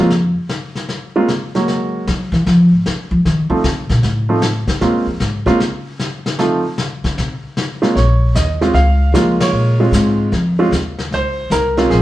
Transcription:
Already playing: F2
0.10 brush sweep, snare
0.49 snare
0.75 snare
0.89 brush sweep, snare
1.16 G#3 A#3 C4 C#4 F4
1.28 snare
1.55 F#3 G#3 A#3 C#4 F#4, snare
1.68 brush sweep, snare
2.08 F#3, snare
2.32 E3, snare
2.46 F3, brush sweep, snare
2.71 G#2
2.86 C#3, snare
3.11 F3
3.25 D#3, brush sweep, snare
3.50 C#3 F3 A3 C4 D#4 F4
3.64 C3, snare
3.89 A#2, snare
4.03 A2, brush sweep, snare
4.29 F3 A3 C4 D#4 F4
4.42 snare
4.67 C3, snare
4.81 C#3 G#3 A#3 C4 C#4 F4, brush sweep, snare
5.06 F2
5.20 G#2, snare
5.46 C3 G#3 A#3 C4 C#4 F4, snare
5.60 C#3, brush sweep, snare
5.99 snare
6.26 snare
6.38 F3 A3 C4 D#4 F4, brush sweep, snare
6.78 snare
7.04 C#3, snare
7.18 C3, brush sweep, snare
7.57 snare
7.82 G#3 A#3 C4 C#4 F4, snare
7.95 A#1 C#5, brush sweep, snare
8.35 D#2 D#5, snare, hi-hat pedal
8.61 G#3 C4 C#4 F4, snare
8.74 C#2 F5, brush sweep, snare
9.12 F2 G#3 A#3 C#4 F4, snare, hi-hat pedal
9.40 C#5, snare, ride
9.52 A#2, brush sweep
9.80 G#3 C4 C#4 F4
9.92 G#2, snare, hi-hat pedal
10.32 F2, brush sweep, snare
10.59 G#3 C4 C#4 F4
10.71 D#2, snare, hi-hat pedal
10.99 snare
11.11 C#2 C5, brush sweep, snare
11.50 C2 A#4, snare, hi-hat pedal
11.77 G#3 C4 C#4 F4, snare
11.90 A#1 G#4, brush sweep, snare

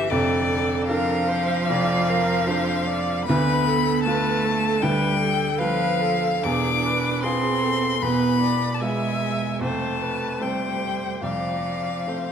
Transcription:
Already playing: G1 G2 E3 C#4 E4 G4 A4 E5
0.10 F1 F2 D3 A4 D5
0.87 F3 D4 F4 A4 A#4 F5
1.29 C5
1.69 F1 F2 D5
2.10 A#4
2.47 D4 F4 A4 C5
2.86 D5
3.26 D2 D3 B3 B4 B5
3.68 A4
4.04 A3 B3 F4 A4 B4 A5
4.45 A4
4.81 D2 D3 G3 B4 G5
5.21 A4
5.58 F3 B3 F4 A4 B4 F5
6.02 A4
6.44 E1 E2 D4 G#4 D6
6.86 B4
7.23 B3 C4 F4 G#4 C6
7.62 A4
8.01 E1 E2 B3 B4 B5
8.42 D5
8.74 A5
8.81 G#3 B3 F4 G#4 E5 G#5
9.61 F1 F2 A3 C5 A5
10.01 B4
10.40 G3 A3 C4 A4 C5 G5
11.22 F1 F2 F3 D5 F5
12.07 A3 C4 A4 C5

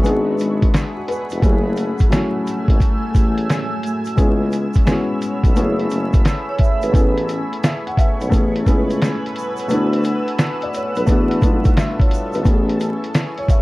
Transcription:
0.02 G#1 G#3 B3 D4, closed hi-hat, shaker
0.07 F#4 G#4
0.39 G#1, closed hi-hat, shaker
0.62 kick, closed hi-hat
0.74 snare, closed hi-hat, shaker
0.97 F#4
1.08 B4, closed hi-hat, shaker
1.30 F1 G#4, closed hi-hat, shaker
1.39 F#1 F#3 A3 C#4 G#5 E6, kick, closed hi-hat, shaker
1.44 E4 G4
1.52 G#4
1.76 closed hi-hat, shaker
1.98 kick, closed hi-hat, shaker
2.09 F#3 A3 C#4, snare, closed hi-hat, shaker
2.13 E4 F#4
2.47 closed hi-hat, shaker
2.68 G#1, kick, closed hi-hat
2.80 kick, closed hi-hat, shaker
3.15 A1, kick, closed hi-hat, shaker
3.38 closed hi-hat
3.50 snare, closed hi-hat, shaker
3.83 closed hi-hat, shaker
4.05 closed hi-hat, shaker
4.16 C#2 G#3 B3 C#4 C#5 E6, kick, closed hi-hat, shaker
4.20 E4 G#4
4.52 closed hi-hat, shaker
4.74 kick, closed hi-hat, shaker
4.85 G#3 B3 C#4, snare, closed hi-hat, shaker
4.89 E4 F#4
5.22 closed hi-hat, shaker
5.44 B1, kick, closed hi-hat, shaker
5.55 F#1 A3 B3 C#4 G#5 B5, closed hi-hat, shaker
5.59 E4 G#4
5.79 closed hi-hat
5.90 F#1, closed hi-hat, shaker
6.13 kick, closed hi-hat, shaker
6.25 snare, closed hi-hat, shaker
6.49 C#5
6.59 E5, kick, closed hi-hat
6.63 shaker
6.82 G#1 B4, closed hi-hat, shaker
6.92 A1 A3 B3 C#4 B4 G#5 C#6, kick, closed hi-hat, shaker
6.96 E4 G#4
7.18 closed hi-hat
7.29 closed hi-hat, shaker
7.53 closed hi-hat
7.64 E5, snare, closed hi-hat, shaker
7.87 F#5, closed hi-hat
7.97 E5, kick, closed hi-hat, shaker
8.21 B1 C#5, closed hi-hat, shaker
8.30 A1 A3 B3 C#4 F#5 G#5 E6, kick, shaker
8.34 E4 G#4, closed hi-hat
8.56 closed hi-hat
8.65 C#2 A3 B3 C#4, kick, closed hi-hat, shaker
8.69 E4 G#4
8.90 closed hi-hat, shaker
9.02 snare, closed hi-hat, shaker
9.26 closed hi-hat
9.36 closed hi-hat, shaker
9.57 closed hi-hat, shaker
9.68 D2 A3 B3 D4 F#5, closed hi-hat, shaker
9.72 E4 F#4
9.93 closed hi-hat
10.04 closed hi-hat, shaker
10.28 closed hi-hat
10.39 snare, closed hi-hat, shaker
10.62 D5, closed hi-hat
10.74 C#5, closed hi-hat, shaker
10.95 B1 B4, closed hi-hat, shaker
11.06 E2 A3 B3 D4 A4 E5 A5, kick, closed hi-hat, shaker
11.11 E4 F#4
11.31 closed hi-hat
11.41 B1 A3 B3 D4, kick, closed hi-hat, shaker
11.45 E4 F4
11.53 F#4
11.64 kick, closed hi-hat, shaker
11.77 E5, snare, closed hi-hat, shaker
12.00 C#5, kick, closed hi-hat
12.11 closed hi-hat, shaker
12.33 G#1 B4, closed hi-hat, shaker
12.43 A1 A3 B3 C#4 B4, kick, closed hi-hat, shaker
12.48 E4 G#4
12.69 closed hi-hat
12.80 closed hi-hat, shaker
13.04 closed hi-hat
13.14 snare, closed hi-hat, shaker
13.38 C#5, closed hi-hat
13.48 E5, kick, closed hi-hat, shaker

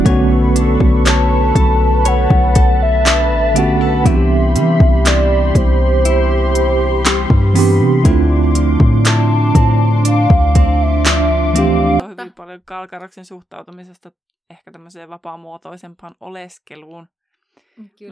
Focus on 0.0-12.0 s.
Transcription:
Already playing: D4 F#4
0.04 B1 D3 A3 B3 C#4 A4 B4 C#5 B5 C#6, kick, closed hi-hat
0.09 F#4
0.56 D4, closed hi-hat
0.80 B1, kick
1.06 C#5 A5, clap, closed hi-hat
1.55 B1 A4, kick, closed hi-hat
2.05 C#5 F#5 A5, closed hi-hat
2.30 B1, kick
2.55 A4, kick, closed hi-hat
2.83 E5
3.05 D4, clap, closed hi-hat
3.31 A1
3.54 D3 A3 B3 C#4 G4 F#5, closed hi-hat
3.59 F#4
3.68 B1
3.81 A4
4.04 C2 C3 E3 B3 C4 D4 E4 G4 E5 C6, kick, closed hi-hat
4.09 F#4
4.15 G4
4.56 E3 G3, closed hi-hat
4.80 C2, kick
5.05 E4 D5, clap, closed hi-hat
5.55 C2 C5, kick, closed hi-hat
6.05 E4, closed hi-hat
6.55 closed hi-hat
7.05 G3, clap, closed hi-hat
7.30 G2, kick
7.54 E3 B3 C4 D4, open hi-hat
7.59 G4
7.81 C3
8.04 D2 D3 A3 C4 D4 E4 D6, kick, closed hi-hat
8.09 F4
8.55 F3, closed hi-hat
8.80 A2, kick
9.05 E4 A5, clap, closed hi-hat
9.55 A2 C4, kick, closed hi-hat
10.05 D4 F5, closed hi-hat
10.30 D2, kick
10.55 C4, kick, closed hi-hat
10.83 E5
11.05 F3, clap, closed hi-hat
11.54 E3 A3 C4 D4, closed hi-hat
11.58 G4 F5

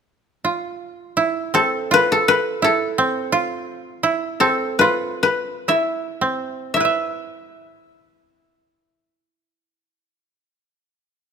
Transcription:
0.44 F4
1.17 E4
1.54 C4 A4
1.91 F4 B4
2.12 A4
2.28 B4
2.62 E4 A4
2.98 C4
3.32 F4
4.03 E4
4.40 C4 A4
4.79 F4 B4
5.23 B4
5.68 E4 E5
6.21 C4
6.74 E4 E5
6.80 B4
6.85 E5

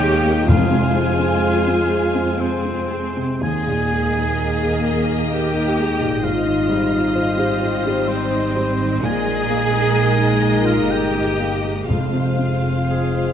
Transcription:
Already playing: D#2 A#2 A#3 D#4 G4 G#4 A#4 C#5 D#5 G5
0.00 G#3 A#3
0.24 A#3
0.47 F2 G#3 F4 C5 F5 G#5
0.71 C3
0.95 G#3
1.19 C4
1.43 G#4
1.67 C4
1.90 G#4
2.15 C4
2.39 C4 G#4 C5
2.64 C4
2.90 G#3
3.17 C3
3.41 D#2 A#3 D#4 G#4 D#5 G#5
3.67 A#2
3.92 G#3
4.15 D#4
4.39 A#4
4.63 G#4
4.85 A#4
5.09 G#4
5.31 G4 A#4 G5
5.54 D#4
5.78 G#3
6.01 A#2
6.23 G#1 G#2 G3 C4 F4 C5 F5
6.46 D#3
6.69 G3
6.92 D#4
7.15 C5
7.38 G4
7.61 C5
7.86 G4
8.08 C4 C5
8.32 D#4
8.56 G3
8.80 D#3
9.03 A#1 A#2 G#3 A#3 D#4 G#4 A#4 D#5 G#5
9.27 G#3
9.50 A#3
9.73 D#4
9.95 A#4
10.18 D#4
10.42 A#4
10.66 D#4 F4 F5
10.90 G1 G4 A#4 G5
11.15 D#4
11.39 A#3
11.64 G#3
11.88 F1 F2 G#3 C4 F4 C5 F5
12.14 C3
12.39 C4
12.64 F4
12.89 G#4
13.15 C5

